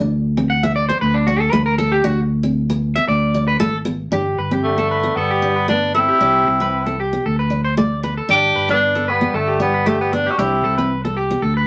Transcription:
0.00 0.90 D2 medium
0.00 0.15 D4 medium
0.37 0.54 C4 medium
0.50 0.63 F#5 medium
0.63 0.80 B3 medium
0.63 0.75 E5 medium
0.76 0.88 D5 medium
0.89 1.06 B3 medium
0.89 1.01 C5 medium
1.01 1.48 D2 loud
1.01 1.15 B4 medium
1.14 1.26 D4 medium
1.27 1.44 D4 medium
1.27 1.40 F#4 medium
1.40 1.52 A4 medium
1.52 1.99 D2 medium
1.52 1.69 A3 medium
1.52 1.65 B4 loud
1.66 1.78 A#4 medium
1.78 1.95 B3 medium
1.78 1.92 A4 loud
1.92 2.04 G4 medium
2.04 2.97 D2 loud
2.04 2.21 D4 medium
2.04 2.20 F#4 medium
2.43 2.60 C4 medium
2.70 2.86 B3 medium
2.96 3.12 B3 medium
2.96 3.08 E5 loud
3.08 3.55 D2 loud
3.08 3.45 D5 medium
3.34 3.51 D4 medium
3.48 3.60 B4 medium
3.60 4.07 G#1 medium
3.60 3.76 A3 medium
3.60 3.76 A4 medium
3.85 4.02 B3 medium
4.12 4.36 G1 medium
4.12 4.28 D4 medium
4.12 4.37 G4 medium
4.38 5.08 G1 medium
4.38 4.51 B4 medium
4.51 4.68 C4 medium
4.51 4.77 G4 medium
4.64 5.20 D3 medium
4.64 5.17 A3 medium
4.78 4.94 B3 medium
4.78 4.90 A4 medium
4.91 5.16 B4 medium
5.03 5.20 B3 medium
5.16 6.09 G1 medium
5.16 5.70 G3 medium
5.16 5.68 B3 medium
5.16 5.30 A4 medium
5.31 5.55 G4 medium
5.42 5.59 D4 medium
5.56 5.68 B4 medium
5.68 5.85 A3 medium
5.68 5.94 B3 medium
5.68 5.93 D4 medium
5.68 muted clean electric guitar stroke medium
5.94 6.11 B3 medium
5.94 6.97 C4 medium
5.94 6.95 E4 loud
5.94 6.08 A4 medium
6.08 6.20 G4 medium
6.21 6.44 C2 medium
6.21 6.37 D4 medium
6.21 6.46 G4 medium
6.47 7.17 C2 medium
6.47 muted clean electric guitar stroke medium
6.60 6.77 C4 medium
6.60 6.86 B4 medium
6.86 7.03 B3 medium
6.86 6.98 A4 medium
7.00 7.24 G4 medium
7.13 7.29 B3 medium
7.26 8.18 D2 medium
7.26 7.39 A4 medium
7.39 7.64 B4 medium
7.50 7.67 D4 medium
7.65 7.77 C5 medium
7.77 7.94 A3 medium
7.77 8.03 D5 medium
8.03 8.20 B3 medium
8.03 8.17 B4 medium
8.17 8.29 A4 medium
8.29 8.53 G1 medium
8.29 8.46 D4 medium
8.29 8.67 G4 loud
8.29 muted clean electric guitar stroke medium
8.33 8.69 D4 medium
8.56 9.25 G1 medium
8.56 8.69 B4 medium
8.69 8.86 G3 medium
8.69 9.13 B3 medium
8.69 8.94 D4 medium
8.69 9.11 D4 medium
8.95 9.12 B3 medium
8.95 9.07 A4 medium
9.08 9.39 G3 medium
9.08 9.37 B3 medium
9.08 9.33 B4 medium
9.21 9.38 B3 medium
9.34 10.27 G1 medium
9.34 9.62 D3 medium
9.34 9.61 A3 medium
9.34 9.47 A4 medium
9.48 9.72 G4 medium
9.60 9.88 G3 medium
9.60 9.89 B3 medium
9.60 9.76 D4 medium
9.74 9.86 B4 medium
9.86 10.00 D3 medium
9.86 10.03 A3 medium
9.86 10.00 A3 medium
9.86 10.11 G4 medium
10.01 10.15 G3 medium
10.01 10.15 B3 medium
10.12 10.29 B3 medium
10.12 10.35 B3 medium
10.12 10.32 D4 medium
10.12 muted clean electric guitar stroke medium
10.26 10.37 G4 medium
10.31 10.41 D4 soft
10.31 10.41 F#4 medium
10.38 10.61 C2 medium
10.38 10.91 C4 medium
10.38 10.55 D4 medium
10.38 10.91 E4 medium
10.38 10.63 G4 medium
10.64 11.34 C2 medium
10.64 10.77 A4 medium
10.78 10.95 C4 medium
10.78 11.03 B4 medium
11.05 11.21 B3 medium
11.05 11.16 A4 medium
11.17 11.41 G4 medium
11.31 11.47 B3 medium
11.42 11.67 D2 medium
11.42 11.55 A4 medium
11.57 11.67 B4 medium

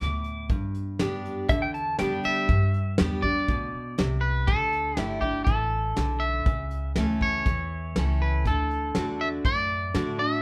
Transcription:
0.00 0.49 D2 medium
0.00 0.48 A2 medium
0.00 0.49 D6 loud
0.24 closed hi-hat medium
0.49 0.99 G2 medium
0.49 1.45 G2 medium
0.49 kick loud
0.49 closed hi-hat medium
0.74 closed hi-hat medium
0.99 1.49 F#2 medium
0.99 1.47 B3 medium
0.99 1.48 D4 medium
0.99 1.48 G4 medium
0.99 snare loud
0.99 closed hi-hat medium
1.25 closed hi-hat medium
1.49 1.98 E2 medium
1.49 2.44 D3 loud
1.49 1.62 E5 loud
1.49 kick loud
1.49 closed hi-hat medium
1.62 1.74 G5 medium
1.74 1.99 A5 medium
1.74 closed hi-hat medium
1.99 2.24 F#2 medium
1.99 2.47 G3 loud
1.99 2.47 B3 medium
1.99 2.47 D4 medium
1.99 2.47 G4 medium
1.99 2.48 G5 loud
1.99 snare loud
1.99 closed hi-hat medium
2.23 2.96 E5 loud
2.23 muted upright bass stroke soft
2.23 closed hi-hat medium
2.49 2.98 G2 medium
2.49 3.44 G2 medium
2.49 kick loud
2.49 closed hi-hat medium
2.74 closed hi-hat medium
2.98 3.48 E2 medium
2.98 3.23 G3 medium
2.98 3.23 B3 medium
2.98 3.23 D4 medium
2.98 3.22 G4 loud
2.98 snare loud
3.22 3.48 D4 medium
3.22 3.48 G4 medium
3.22 4.21 D5 loud
3.22 kick medium
3.48 3.72 D2 medium
3.48 3.96 B2 medium
3.48 kick loud
3.48 closed hi-hat medium
3.75 muted upright bass stroke soft
3.98 4.47 C2 medium
3.98 4.46 C3 medium
3.98 snare loud
3.98 closed hi-hat medium
4.21 4.48 B4 medium
4.47 4.96 D2 medium
4.47 4.96 D3 medium
4.47 4.99 A4 medium
4.47 kick loud
4.47 closed hi-hat medium
4.72 closed hi-hat medium
4.97 5.46 G1 medium
4.97 5.21 D3 medium
4.97 5.22 A3 medium
4.97 5.22 D4 medium
4.97 5.21 E4 medium
4.97 5.18 G4 medium
4.97 snare loud
4.97 closed hi-hat medium
5.21 5.47 D4 soft
5.21 5.46 E4 medium
5.21 5.44 G4 medium
5.21 kick medium
5.44 5.95 A1 medium
5.44 5.95 E3 medium
5.44 6.23 A4 medium
5.44 kick loud
5.44 closed hi-hat medium
5.96 6.46 B1 loud
5.96 6.44 D3 medium
5.96 snare loud
5.96 closed hi-hat medium
6.20 6.92 E5 loud
6.46 6.95 C#2 medium
6.46 7.41 C#3 medium
6.46 kick loud
6.46 closed hi-hat medium
6.71 closed hi-hat medium
6.96 7.45 D2 medium
6.96 7.44 E3 medium
6.96 7.44 A3 medium
6.96 7.45 C#4 medium
6.96 7.45 A4 medium
6.96 snare loud
6.96 closed hi-hat medium
7.21 8.24 C#5 medium
7.21 kick medium
7.46 7.94 E2 loud
7.46 7.95 E3 loud
7.46 kick loud
7.46 closed hi-hat medium
7.96 8.45 C#2 loud
7.96 8.43 E3 medium
7.96 8.44 A3 medium
7.96 8.44 C#4 medium
7.96 8.44 A4 loud
7.96 snare loud
7.96 closed hi-hat medium
8.22 8.45 B4 medium
8.46 8.94 D2 medium
8.46 8.95 D3 medium
8.46 9.23 A4 medium
8.46 kick loud
8.46 closed hi-hat medium
8.70 closed hi-hat medium
8.95 9.44 E2 medium
8.95 9.43 D3 medium
8.95 9.43 A3 medium
8.95 9.44 D4 medium
8.95 9.44 F#4 medium
8.95 snare loud
8.95 closed hi-hat medium
9.21 9.28 E5 loud
9.45 9.93 F#2 medium
9.45 10.40 A2 medium
9.45 10.19 D5 loud
9.45 kick loud
9.45 closed hi-hat medium
9.94 10.42 A2 medium
9.94 10.19 D3 medium
9.94 10.19 A3 medium
9.94 10.19 D4 medium
9.94 10.18 F#4 medium
9.94 snare loud
9.94 closed hi-hat medium
10.19 10.42 D4 soft
10.19 10.42 F#4 medium
10.19 10.42 E5 medium

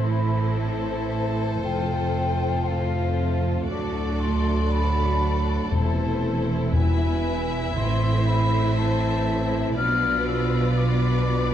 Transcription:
0.00 1.59 A1 soft
0.00 0.56 A2 soft
0.00 1.60 A2 soft
0.00 0.56 E3 soft
0.00 0.56 A3 soft
0.00 0.57 C4 soft
0.00 1.59 E4 soft
0.00 3.65 A4 soft
0.00 3.65 C5 medium
0.09 0.59 B5 medium
0.60 1.61 A2 soft
0.60 1.62 E3 soft
0.60 1.61 A3 soft
0.60 1.61 C4 soft
0.60 1.61 A5 medium
1.63 3.65 F1 soft
1.63 3.65 F2 medium
1.63 2.64 A2 soft
1.63 2.65 F3 soft
1.63 2.64 A3 soft
1.63 2.64 C4 soft
1.63 3.65 F4 soft
1.63 2.69 G5 medium
2.66 3.67 A2 soft
2.66 3.67 F3 medium
2.66 3.67 A3 soft
2.66 3.67 C4 soft
2.66 3.69 F5 medium
3.68 5.69 D2 medium
3.68 5.68 A2 medium
3.68 5.69 F#3 medium
3.68 5.69 A3 soft
3.68 5.73 D4 soft
3.68 5.69 F#4 soft
3.68 6.71 A4 medium
3.68 5.73 D5 medium
3.68 4.22 D6 medium
4.20 4.73 C6 medium
4.72 5.72 B5 medium
5.72 7.72 E1 medium
5.72 6.20 E2 medium
5.72 7.72 E2 medium
5.72 6.72 C3 medium
5.72 6.73 E3 medium
5.72 6.72 A3 soft
5.72 6.72 E4 medium
5.72 9.78 E4 medium
5.72 6.75 C5 medium
5.72 6.45 A5 medium
6.73 7.21 E2 medium
6.73 7.59 B2 medium
6.73 7.59 E3 medium
6.73 7.58 B3 medium
6.73 7.58 E4 medium
6.73 7.76 B4 medium
6.73 9.77 E5 medium
6.73 7.72 G#5 medium
7.75 9.73 A1 medium
7.75 8.23 A2 medium
7.75 8.75 A2 medium
7.75 9.74 A2 medium
7.75 8.75 E3 medium
7.75 8.75 C4 medium
7.75 8.75 E4 medium
7.75 9.78 C5 medium
7.75 8.26 C6 medium
8.27 8.76 B5 medium
8.76 9.76 A2 medium
8.76 9.76 E3 medium
8.76 9.75 C4 medium
8.76 9.75 E4 medium
8.76 9.75 A5 medium
9.76 11.54 B1 medium
9.76 11.54 B2 medium
9.76 10.76 B2 medium
9.76 10.75 F3 medium
9.76 10.77 B3 medium
9.76 10.76 D4 medium
9.76 11.54 F4 medium
9.76 11.54 B4 medium
9.76 11.54 D5 medium
9.76 10.26 F6 medium
10.27 10.79 E6 medium
10.77 11.54 B2 medium
10.77 11.54 F3 medium
10.77 11.54 B3 medium
10.77 11.54 D4 medium
10.77 11.54 D6 medium

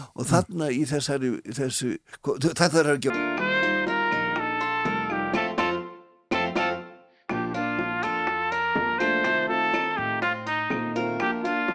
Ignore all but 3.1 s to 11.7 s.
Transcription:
3.10 4.05 D#2 medium
3.10 3.35 F4 medium
3.10 3.37 F4 medium
3.10 high bongo soft
3.14 3.38 A3 medium
3.14 3.37 D4 medium
3.14 3.61 A#4 medium
3.37 3.61 D#3 medium
3.37 3.62 G3 medium
3.37 3.62 D#4 medium
3.37 3.61 F4 medium
3.37 3.84 C5 loud
3.37 high bongo medium
3.37 claves medium
3.62 3.86 G3 medium
3.62 3.86 D#4 medium
3.62 3.87 D#4 medium
3.62 3.86 F4 medium
3.86 4.34 D#3 medium
3.86 4.34 G3 medium
3.86 4.35 D#4 medium
3.86 4.11 F4 medium
3.86 4.35 F4 medium
3.86 4.41 A#4 loud
3.86 high bongo medium
4.11 4.81 A#1 medium
4.11 4.59 D#4 medium
4.11 high bongo soft
4.11 claves medium
4.35 muted steel-string acoustic guitar stroke medium
4.35 high bongo medium
4.39 5.13 A4 loud
4.60 4.84 F4 medium
4.60 high bongo soft
4.84 5.31 F1 medium
4.84 5.08 D#3 soft
4.84 5.09 G3 soft
4.84 5.09 D#4 medium
4.84 5.08 F4 medium
4.84 5.33 A#4 medium
4.84 high bongo soft
4.84 low bongo medium
5.09 5.34 G3 medium
5.09 5.33 D#4 medium
5.09 5.33 F4 medium
5.09 5.35 G4 medium
5.09 high bongo soft
5.09 claves medium
5.33 5.52 F2 medium
5.33 5.50 A3 medium
5.33 5.50 A3 loud
5.33 5.50 C4 medium
5.33 5.50 F4 medium
5.33 5.50 F4 loud
5.33 5.47 A4 loud
5.33 high bongo loud
5.33 claves medium
5.58 5.77 F2 medium
5.58 5.74 A3 medium
5.58 5.75 A3 medium
5.58 5.74 C4 medium
5.58 5.75 C4 medium
5.58 5.74 F4 loud
5.58 5.75 F4 medium
5.58 5.70 A4 loud
5.58 high bongo loud
5.58 claves loud
6.31 6.51 F2 loud
6.31 6.48 A3 medium
6.31 6.47 C4 loud
6.31 6.48 C4 medium
6.31 6.48 F4 medium
6.31 6.45 A4 medium
6.31 high bongo medium
6.31 claves medium
6.55 6.75 F2 medium
6.55 6.72 A3 medium
6.55 6.72 C4 medium
6.55 6.72 F4 loud
6.55 6.72 F4 medium
6.55 6.69 A4 medium
6.55 high bongo loud
6.55 claves medium
7.29 7.99 A#1 medium
7.29 7.53 F3 medium
7.29 7.54 A#3 medium
7.29 7.54 D4 medium
7.29 7.53 F4 medium
7.29 7.48 G4 medium
7.29 high bongo medium
7.29 claves medium
7.48 7.56 G4 medium
7.54 7.78 A#3 soft
7.54 8.02 D4 medium
7.54 7.78 D4 medium
7.54 7.78 F4 medium
7.54 8.04 F4 loud
7.79 8.27 F3 soft
7.79 8.27 A#3 medium
7.79 8.27 D4 medium
7.79 8.28 F4 medium
7.79 high bongo medium
8.03 8.73 F2 medium
8.03 8.50 F4 medium
8.03 8.53 A4 loud
8.03 high bongo soft
8.03 claves medium
8.27 muted steel-string acoustic guitar stroke medium
8.27 high bongo medium
8.51 8.99 D4 medium
8.51 9.00 A#4 loud
8.51 high bongo soft
8.76 9.20 F2 medium
8.76 9.00 F3 soft
8.76 9.00 A#3 soft
8.76 9.00 D4 medium
8.76 8.99 F4 medium
8.76 high bongo soft
8.76 low bongo medium
8.99 9.23 A3 medium
8.99 9.25 D4 medium
8.99 9.24 F4 medium
8.99 9.48 C5 loud
8.99 high bongo soft
8.99 claves medium
9.03 9.25 A#3 medium
9.24 9.48 C3 medium
9.24 9.49 D#3 medium
9.24 9.72 A3 medium
9.24 9.49 A3 medium
9.24 9.49 C4 medium
9.24 9.48 F4 medium
9.24 high bongo medium
9.48 9.72 D#3 medium
9.48 9.73 A3 medium
9.48 9.73 C4 medium
9.48 9.73 F4 medium
9.48 9.98 A4 loud
9.73 10.22 D#3 medium
9.73 10.22 A3 medium
9.73 10.22 C4 medium
9.73 10.21 D#4 medium
9.73 10.23 F4 medium
9.73 high bongo medium
9.73 claves medium
9.97 10.68 A2 medium
9.97 10.21 G4 medium
9.97 high bongo soft
10.22 10.46 C4 medium
10.22 10.33 F4 medium
10.22 muted steel-string acoustic guitar stroke medium
10.22 high bongo medium
10.46 10.94 D#4 medium
10.46 10.92 D#4 medium
10.46 high bongo soft
10.70 11.15 A#2 medium
10.70 10.95 D#3 medium
10.70 10.96 A3 soft
10.70 10.96 C4 medium
10.70 10.95 F4 medium
10.70 high bongo soft
10.70 low bongo medium
10.70 claves medium
10.95 11.19 D#3 medium
10.95 11.20 A3 medium
10.95 11.20 C4 medium
10.95 11.19 F4 medium
10.95 11.43 A#4 medium
10.95 high bongo soft
11.19 11.43 F3 medium
11.19 11.44 A#3 medium
11.19 11.44 D4 medium
11.19 11.43 F4 medium
11.19 11.31 G4 medium
11.19 high bongo medium
11.19 claves medium
11.44 11.67 A#3 medium
11.44 11.75 D4 medium
11.44 11.68 D4 medium
11.44 11.75 F4 medium
11.44 11.68 F4 medium
11.68 11.75 F3 medium
11.68 11.75 A#3 medium
11.68 11.75 D4 medium
11.68 11.75 F4 medium
11.68 high bongo medium

